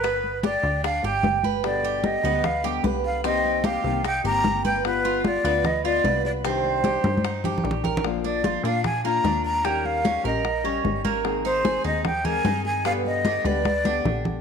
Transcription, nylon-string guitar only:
X:1
M:4/4
L:1/8
Q:1/4=150
K:Gphr
V:1 name="Nylon-string guitar"
z8 | [=B,,D,G,=B,G]2 [D,G,B,G] [D,G,B,G] z [D,G,B,G] [D,G,B,G]2 | [C,E,B,CG]2 [E,B,CG] [E,B,CG] z [E,B,CG] [E,B,CG]2 | [G,=B,F]2 [G,B,F] [B,F] z [B,F] [G,B,]2 |
[C,E,G,DG]2 [E,G,DG] [E,G,DG] z [E,G,DG] [E,G,DG]2 | [F,B,DF]2 [F,B,DF] [B,DF] z [B,DF] [F,B,DF]2 | [E,G,_DG]2 [E,G,DG] [G,DG] z [G,DG] [E,G,DG]2 | [E,A,CA]2 [E,A,CA] [A,CA] z [A,CA] [E,CA]2 |
[=B,,D,G,=B,G]2 [D,G,B,G] [D,G,B,G] z [D,G,B,G] [D,G,B,G]2 |]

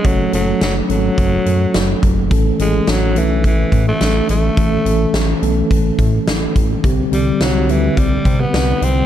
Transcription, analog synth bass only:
X:1
M:4/4
L:1/8
Q:1/4=106
K:F#m
V:1 name="Analog synth bass" clef=bass
F,,, F,,, F,,, G,,, F,,, F,, F,,, F,,, | A,,, A,,, A,,, B,,, A,,, A,, A,,, A,,, | A,,, A,,, A,,, B,,, A,,, A,, A,,, A,,, | =C,, C,, C,, D,, C,, =C, C,, C,, |]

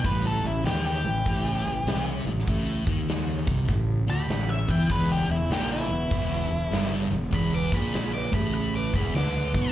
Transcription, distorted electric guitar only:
X:1
M:4/4
L:1/8
Q:"Swing" 1/4=99
K:A
V:1 name="Distorted electric guitar" clef=bass
A,, A,, ^D, A,, A,, A,, =C, A,, | A,, ^D,2 =C, A,, =D, A,, E, | E,, E,, ^A,, E,, E,, E,, =G,, E,, | E,, ^A,,2 =A,,2 E,, D, B,, |]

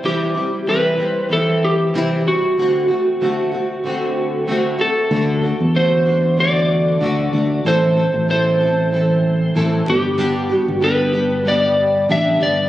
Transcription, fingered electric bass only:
X:1
M:4/4
L:1/16
Q:"Swing 16ths" 1/4=95
K:Dmix
V:1 name="Fingered electric bass" clef=bass
z16 | z16 | D,,3 E,,8- E,, D,,2 D,,2 | A,,,3 A,,,8- A,,, A,,,2 G,,,2- |
G,,,3 G,,,8- G,,, A,,,2 G,,,2 |]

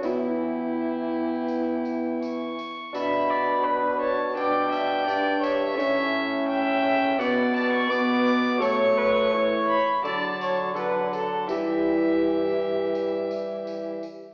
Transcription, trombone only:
X:1
M:4/4
L:1/8
Q:1/4=84
K:Edor
V:1 name="Trombone"
B,6- B, z | D4 D4 | C4 B,2 B,2 | A,3 z F,2 F,2 |
G,6- G, z |]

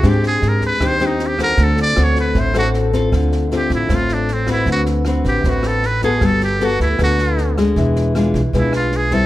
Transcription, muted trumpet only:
X:1
M:4/4
L:1/8
Q:1/4=155
K:Dphr
V:1 name="Muted trumpet"
G _A B =B c E G _B | A d ^c =B =c ^F z2 | [K:Gdor] z2 G E F D C E | ^F z2 G F A =B ^G |
A G ^F E F3 z | z4 E F ^G A |]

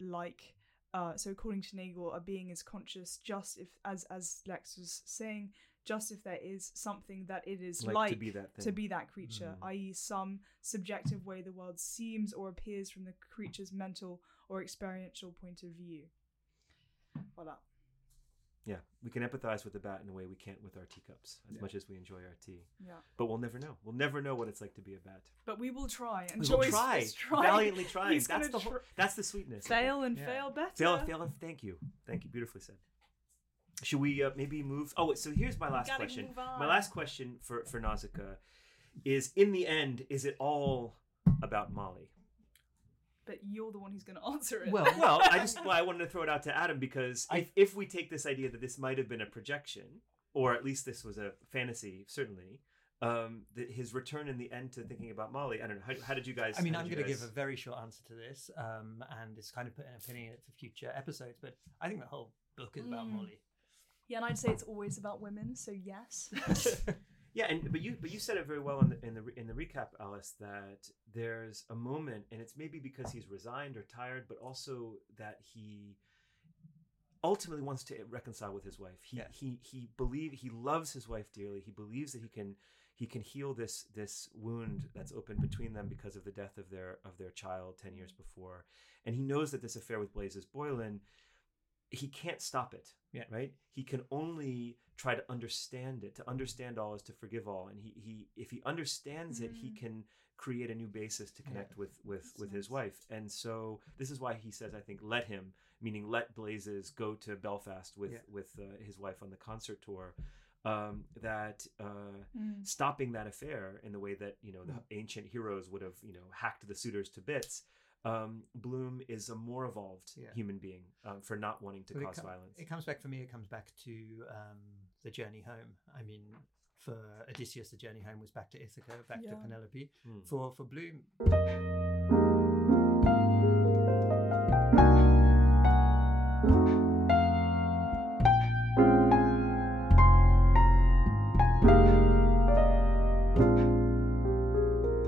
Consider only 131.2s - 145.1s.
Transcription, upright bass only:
X:1
M:4/4
L:1/8
Q:"Swing" 1/4=69
K:Fm
V:1 name="Upright bass" clef=bass
F,,4 A,,3 =B,,, | C,,4 F,,3 z | B,,,4 F,,,2- (3F,,, A,,, =E,,, | F,,,4 B,,,4 |]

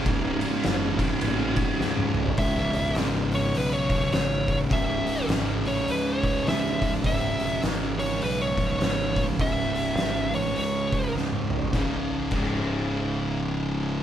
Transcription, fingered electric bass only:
X:1
M:4/4
L:1/8
Q:"Swing" 1/4=103
K:C#m
V:1 name="Fingered electric bass" clef=bass
C,,,2 F,,,2 A,,,2 C,, C,, | C,,, E,,, G,,,2 B,,,2 G,,, A,,, | C,,,2 G,,, A,,, C,,2 C,,2 | C,,, E,,, G,,,2 B,,,2 G,,, A,,, |
C,,,2 G,,, A,,, C,,2 C,,2 | C,,, z C,,,6 |]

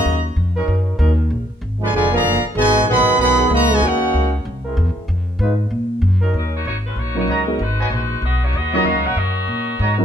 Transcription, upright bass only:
X:1
M:4/4
L:1/8
Q:"Swing" 1/4=191
K:Abdor
V:1 name="Upright bass" clef=bass
E,,2 F,,2 G,,2 E,,2 | B,,, z A,,,2 F,,,2 G,,, z | A,,,2 (3B,,, A,,, G,,, C,,2 D,,2 | E,,2 D,,2 =C,,2 =E,, z |
F,,2 A,,2 B,,2 G,,2 | E,,2 A,,,2 B,,,2 D,,2 | A,,,2 B,,,2 C,,2 E,,2 | (3E,, D,, B,,, G,,2 B,,2 A,,2 |]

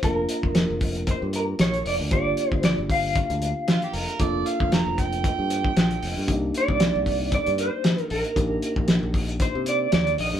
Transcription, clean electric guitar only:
X:1
M:4/4
L:1/8
Q:"Swing 16ths" 1/4=115
K:Gm
V:1 name="Clean electric guitar"
B3 z c B ^c d | d2 d f4- f- | f z6 z | z d3 d c2 B- |
B3 z c d d e |]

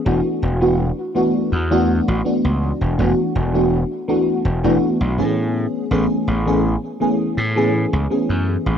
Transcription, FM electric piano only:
X:1
M:4/4
L:1/16
Q:1/4=82
K:Emix
V:1 name="FM electric piano"
[E,A,B,DF]3 [E,A,B,DF] z2 [E,A,B,DF]2 z [E,A,B,DF]2 z [E,A,B,DF]4 | [E,A,B,DF]3 [E,A,B,DF] z2 [E,A,B,DF]2 z [E,A,B,DF]2 z [E,A,B,CG]4 | [E,A,B,CG]3 [E,A,B,CG] z2 [E,A,B,CG]2 z [E,A,B,CG]2 z [E,A,B,CG]4 |]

